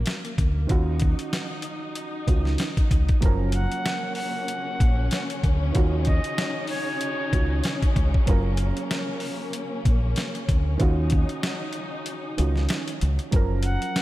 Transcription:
0.00 0.65 F#3 medium
0.00 0.68 A#3 medium
0.00 0.66 C#4 medium
0.00 0.66 F4 medium
0.00 0.67 A#4 medium
0.06 snare loud
0.06 closed hi-hat medium
0.25 closed hi-hat medium
0.38 0.66 D2 medium
0.38 kick loud
0.38 closed hi-hat medium
0.67 1.13 D#2 loud
0.67 2.23 D#3 medium
0.67 2.24 C#4 medium
0.67 3.20 D#4 medium
0.67 2.25 F4 medium
0.67 kick loud
0.67 closed hi-hat medium
0.72 2.25 F#4 medium
1.00 kick medium
1.00 closed hi-hat medium
1.19 closed hi-hat medium
1.33 snare loud
1.33 closed hi-hat medium
1.62 closed hi-hat medium
1.95 closed hi-hat medium
2.26 2.55 C#2 medium
2.26 3.22 D#3 medium
2.26 3.21 C#4 medium
2.26 3.23 F4 soft
2.26 3.23 F#4 medium
2.26 kick medium
2.26 closed hi-hat medium
2.45 snare soft
2.58 snare loud
2.58 closed hi-hat medium
2.77 kick medium
2.77 closed hi-hat medium
2.91 3.07 C#2 medium
2.91 kick loud
2.91 closed hi-hat medium
3.09 kick loud
3.09 closed hi-hat medium
3.21 3.66 F#1 loud
3.21 5.72 F3 medium
3.21 5.70 F#3 medium
3.21 5.71 C#4 medium
3.21 kick loud
3.21 closed hi-hat medium
3.25 13.30 C#3 medium
3.25 5.74 A#3 medium
3.25 13.30 C#4 medium
3.25 5.73 A#4 medium
3.52 4.13 F#5 medium
3.52 closed hi-hat medium
3.72 closed hi-hat medium
3.86 snare loud
3.86 closed hi-hat medium
4.15 5.25 F#5 medium
4.15 open hi-hat medium
4.48 closed hi-hat medium
4.80 5.08 A#1 loud
4.80 kick loud
4.80 closed hi-hat medium
5.11 snare loud
5.11 closed hi-hat medium
5.30 closed hi-hat medium
5.44 5.71 D2 medium
5.44 kick loud
5.44 closed hi-hat medium
5.72 6.19 D#2 loud
5.72 7.28 D#3 medium
5.72 7.29 C#4 medium
5.72 8.25 D#4 medium
5.72 7.30 F4 medium
5.72 kick loud
5.72 closed hi-hat medium
5.77 7.31 F#4 medium
6.05 6.66 D#5 medium
6.05 kick medium
6.05 closed hi-hat medium
6.24 closed hi-hat medium
6.38 snare loud
6.38 closed hi-hat medium
6.67 7.79 C#5 medium
6.67 open hi-hat medium
7.01 closed hi-hat medium
7.32 7.61 C#2 medium
7.32 8.27 D#3 medium
7.32 8.26 C#4 medium
7.32 8.28 F4 soft
7.32 8.28 F#4 medium
7.32 kick loud
7.32 closed hi-hat medium
7.64 snare loud
7.64 closed hi-hat loud
7.82 kick medium
7.82 closed hi-hat medium
7.96 8.12 C#2 loud
7.96 kick loud
7.96 closed hi-hat medium
8.14 kick loud
8.26 8.71 F#1 loud
8.26 10.75 F#3 medium
8.26 10.78 A#3 medium
8.26 10.76 C#4 medium
8.26 10.77 F4 medium
8.26 kick loud
8.26 closed hi-hat medium
8.31 10.78 A#4 medium
8.57 closed hi-hat medium
8.77 closed hi-hat medium
8.91 snare loud
8.91 closed hi-hat medium
9.20 open hi-hat medium
9.53 closed hi-hat loud
9.85 10.13 A#1 loud
9.85 kick loud
9.85 closed hi-hat medium
10.16 snare loud
10.16 closed hi-hat medium
10.35 closed hi-hat medium
10.49 10.76 D2 medium
10.49 kick loud
10.49 closed hi-hat medium
10.78 11.24 D#2 loud
10.78 12.34 D#3 medium
10.78 12.35 C#4 medium
10.78 13.31 D#4 medium
10.78 12.35 F4 medium
10.78 kick loud
10.78 closed hi-hat medium
10.82 12.36 F#4 medium
11.10 kick loud
11.10 closed hi-hat medium
11.29 closed hi-hat medium
11.43 snare loud
11.43 closed hi-hat medium
11.73 closed hi-hat medium
12.06 closed hi-hat medium
12.37 12.66 C#2 medium
12.37 13.32 D#3 medium
12.37 13.31 C#4 medium
12.37 13.33 F4 medium
12.37 13.34 F#4 medium
12.37 closed hi-hat medium
12.56 snare soft
12.69 snare loud
12.69 closed hi-hat loud
12.88 closed hi-hat medium
13.01 13.18 C#2 loud
13.01 closed hi-hat medium
13.19 closed hi-hat medium
13.31 13.76 F#1 loud
13.31 14.02 F3 medium
13.31 14.02 F#3 medium
13.31 14.02 C#4 medium
13.31 kick loud
13.31 closed hi-hat medium
13.36 14.02 A#4 medium
13.63 14.02 F#5 medium
13.63 closed hi-hat medium
13.82 closed hi-hat medium
13.96 snare loud
13.96 closed hi-hat medium

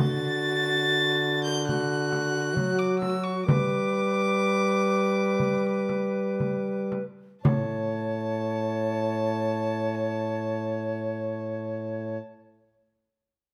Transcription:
0.00 2.57 D3 medium
0.00 1.63 F#4 medium
0.00 1.43 A6 loud
1.45 1.67 G6 loud
1.68 3.48 F#4 medium
1.68 2.80 F#6 loud
1.68 frame drum soft
2.12 frame drum medium
2.56 3.46 F#3 medium
2.56 frame drum medium
2.79 2.99 D6 medium
3.00 3.25 E6 medium
3.00 frame drum medium
3.24 3.45 C#6 medium
3.46 6.99 G3 medium
3.46 7.04 B4 medium
3.46 6.87 D6 loud
3.46 frame drum medium
5.40 frame drum medium
5.89 frame drum soft
6.40 frame drum soft
6.92 frame drum medium
7.43 12.18 A2 medium
7.43 12.18 C#5 medium
7.43 12.17 A5 medium
7.43 frame drum medium

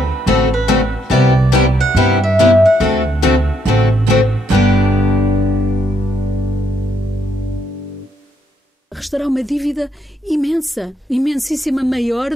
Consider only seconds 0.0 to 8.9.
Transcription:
0.00 0.24 B4 medium
0.26 0.94 A1 medium
0.26 0.48 D3 medium
0.26 0.48 A3 medium
0.26 0.48 C4 medium
0.26 0.48 F#4 medium
0.26 0.48 A4 medium
0.26 0.36 A4 medium
0.54 0.93 B4 medium
0.68 0.80 D3 medium
0.68 0.80 A3 medium
0.68 0.80 C4 medium
0.68 0.80 F#4 medium
0.68 0.80 A4 medium
1.10 1.79 C2 medium
1.10 1.32 C3 medium
1.10 1.32 G3 medium
1.10 1.32 B3 medium
1.10 1.32 E4 medium
1.10 1.32 G4 medium
1.10 1.80 D5 medium
1.52 1.64 C3 medium
1.52 1.64 G3 medium
1.52 1.64 B3 medium
1.52 1.65 E4 medium
1.52 1.65 G4 medium
1.80 2.20 F#5 medium
1.95 2.63 G2 medium
1.95 2.17 C3 medium
1.95 2.17 G3 medium
1.95 2.18 B3 medium
1.95 2.17 E4 medium
1.95 2.18 G4 medium
2.23 2.62 E5 medium
2.39 2.50 C3 medium
2.39 2.50 G3 medium
2.39 2.50 B3 medium
2.39 2.51 E4 medium
2.39 2.50 G4 medium
2.65 4.05 F#5 medium
2.80 3.48 D2 medium
2.80 3.01 D3 soft
2.80 3.02 A3 medium
2.80 3.02 C4 medium
2.80 3.02 F#4 medium
2.80 3.02 A4 medium
3.22 3.34 D3 medium
3.22 3.34 A3 medium
3.22 3.34 C4 medium
3.22 3.34 F#4 medium
3.22 3.34 A4 medium
3.65 4.33 A1 medium
3.65 3.88 D3 medium
3.65 3.88 A3 medium
3.65 3.88 C4 medium
3.65 3.88 F#4 medium
3.65 3.88 A4 medium
4.10 4.20 D3 medium
4.10 4.20 A3 medium
4.10 4.20 C4 medium
4.10 4.21 F#4 medium
4.10 4.20 A4 medium
4.50 7.55 G1 medium
4.50 8.01 G2 medium
4.50 8.02 D3 medium
4.50 8.03 B3 medium
4.50 8.04 D4 medium
4.50 7.56 G5 medium
4.54 8.04 G4 medium

